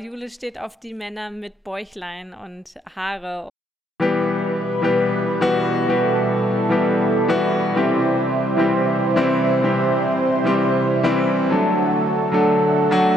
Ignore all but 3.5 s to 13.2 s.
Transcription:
4.00 7.72 B2 medium
4.00 4.80 E3 medium
4.00 4.80 G3 medium
4.00 11.47 G3 medium
4.00 4.80 B3 medium
4.00 11.47 E4 medium
4.00 4.81 G4 medium
4.00 5.87 B4 loud
4.82 5.38 E3 medium
4.82 5.39 G3 medium
4.82 5.39 B3 medium
4.82 5.39 G4 medium
5.41 5.85 E3 medium
5.41 5.86 G3 medium
5.41 5.86 B3 medium
5.41 5.86 F#4 loud
5.87 6.67 E3 medium
5.87 6.67 G3 medium
5.87 6.68 B3 medium
5.87 6.68 G4 medium
5.87 7.74 A4 medium
6.69 7.26 E3 medium
6.69 7.26 G3 medium
6.69 7.26 B3 medium
6.69 7.27 G4 medium
7.28 7.73 E3 medium
7.28 7.73 G3 medium
7.28 7.73 B3 medium
7.28 7.73 F#4 loud
7.75 11.47 C3 medium
7.75 8.55 E3 medium
7.75 8.55 G3 medium
7.75 8.55 C4 medium
7.75 8.56 G4 medium
7.75 11.47 C5 medium
8.57 9.13 E3 medium
8.57 9.14 G3 medium
8.57 9.14 C4 medium
8.57 9.14 G4 medium
9.16 9.60 E3 medium
9.16 9.61 G3 medium
9.16 9.61 C4 medium
9.16 9.61 E4 loud
9.62 10.42 E3 medium
9.62 10.42 G3 medium
9.62 10.43 C4 medium
9.62 10.43 G4 medium
10.44 11.01 E3 medium
10.44 11.01 G3 medium
10.44 11.01 C4 medium
10.44 11.02 G4 medium
11.03 11.48 E3 medium
11.03 11.48 G3 medium
11.03 11.48 C4 medium
11.03 11.48 E4 loud
11.50 13.16 D3 medium
11.50 12.30 F#3 medium
11.50 12.30 A3 medium
11.50 13.16 A3 medium
11.50 12.30 D4 medium
11.50 13.16 F#4 medium
11.50 13.16 A4 medium
11.50 12.31 A4 medium
12.32 12.88 F#3 medium
12.32 12.89 A3 medium
12.32 12.89 D4 medium
12.32 12.89 A4 medium
12.91 13.16 F#3 medium
12.91 13.16 A3 medium
12.91 13.16 D4 medium
12.91 13.16 F#4 loud

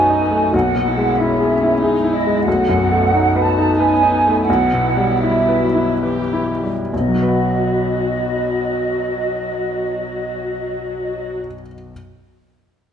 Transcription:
0.00 0.49 B1 soft
0.00 0.55 F#2 soft
0.00 0.31 A3 soft
0.00 0.19 B3 soft
0.00 0.10 D#4 soft
0.00 0.52 D#4 soft
0.00 0.56 F#4 soft
0.00 0.54 G#5 soft
0.10 0.45 D#4 soft
0.20 0.52 B3 soft
0.31 0.53 A3 soft
0.53 2.42 B1 soft
0.53 1.79 A#3 soft
0.53 0.86 F#4 soft
0.53 1.18 F#5 soft
0.75 1.10 B2 soft
0.86 1.18 E4 soft
0.97 1.31 G#3 soft
1.17 1.81 C#4 soft
1.17 1.53 E4 soft
1.17 1.81 E5 soft
1.40 1.73 G#4 soft
1.63 1.95 E4 soft
1.80 2.46 G#3 soft
1.80 2.13 D#4 soft
1.80 2.16 G#4 soft
2.04 2.38 E4 soft
2.12 2.46 E4 soft
2.12 2.43 D#5 soft
2.27 2.47 G#3 soft
2.44 4.44 B1 soft
2.44 2.79 A3 soft
2.44 3.10 F#4 soft
2.44 3.44 F#5 medium
2.69 3.03 F#2 soft
2.78 3.11 B3 soft
2.92 3.26 A3 soft
3.10 3.43 A3 soft
3.10 3.48 D#4 soft
3.10 3.77 F#4 soft
3.36 3.71 B4 soft
3.43 3.77 A3 soft
3.43 3.78 A5 soft
3.58 3.93 D#4 soft
3.77 4.47 B3 soft
3.77 4.47 D#4 soft
3.77 4.16 B4 soft
3.77 4.48 G#5 medium
4.03 4.39 D#4 soft
4.28 4.49 A3 soft
4.44 5.20 B3 soft
4.44 5.99 E4 soft
4.44 5.18 F#5 medium
4.49 6.89 B1 soft
4.73 5.12 B2 soft
4.97 5.37 G3 soft
5.20 5.61 G3 soft
5.20 5.64 E4 soft
5.20 6.02 E5 soft
5.49 5.91 B4 soft
5.61 6.01 F#3 soft
5.75 6.20 E4 soft
6.03 6.66 E3 soft
6.03 6.66 G4 soft
6.03 6.51 B4 soft
6.33 6.81 E4 soft
6.64 6.92 G3 soft
6.92 11.38 B1 soft
6.92 11.37 F#3 soft
6.92 11.37 F#4 soft
6.92 11.37 D#5 soft
7.00 11.45 B2 soft
7.08 11.53 F#3 soft
7.14 11.59 F#4 soft
7.22 11.67 B4 soft
7.29 11.74 F#5 soft

